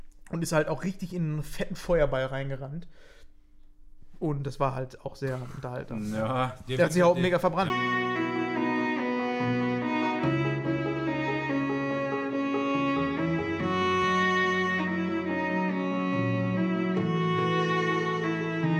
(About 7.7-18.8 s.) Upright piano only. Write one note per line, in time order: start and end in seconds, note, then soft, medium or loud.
7.70 7.73 B3 medium
7.70 8.14 B3 medium
7.70 7.93 F#4 medium
7.93 8.34 F#4 medium
8.15 8.55 B3 soft
8.36 8.76 F#4 medium
8.57 8.97 B3 medium
8.77 9.18 F#4 soft
8.98 9.38 B3 soft
9.19 9.59 F#4 medium
9.40 9.80 B3 medium
9.61 10.01 F#4 medium
9.81 10.22 B3 medium
10.02 10.22 F#4 medium
10.23 10.63 C#4 medium
10.45 10.84 G#4 soft
10.65 11.06 C#4 medium
10.86 11.26 G#4 medium
11.07 11.48 C#4 medium
11.28 11.68 G#4 medium
11.49 11.89 C#4 soft
11.69 12.10 G#4 medium
11.91 12.31 C#4 medium
12.12 12.52 G#4 soft
12.33 12.73 C#4 soft
12.54 12.95 G#4 medium
12.75 13.16 C#4 soft
12.96 13.37 G#4 soft
13.17 13.58 C#4 soft
13.38 13.59 G#4 soft
13.60 13.80 F#3 medium
13.81 14.00 F#3 soft
14.02 14.21 F#3 medium
14.22 14.42 F#3 soft
14.44 14.65 F#3 medium
14.66 14.85 F#3 medium
14.87 15.07 F#3 soft
15.08 15.49 F#3 medium
15.29 16.93 C#4 medium
15.50 15.69 F#3 soft
15.70 15.90 F#3 medium
15.91 16.11 F#3 medium
16.12 16.32 F#3 soft
16.34 16.53 F#3 soft
16.54 16.74 F#3 medium
16.75 16.96 F#3 medium
16.97 17.16 A3 medium
17.17 17.37 A3 medium
17.38 17.57 A3 medium
17.59 17.78 A3 medium
17.80 17.99 A3 medium
18.00 18.19 A3 medium
18.20 18.40 A3 soft
18.41 18.79 A3 medium
18.63 18.79 E3 medium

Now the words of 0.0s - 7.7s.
und ist halt auch richtig in einen fetten Feuerball reingerannt. Und das war halt auch sehr unterhaltsam. Ja, Der hat sich auch mega verbrannt.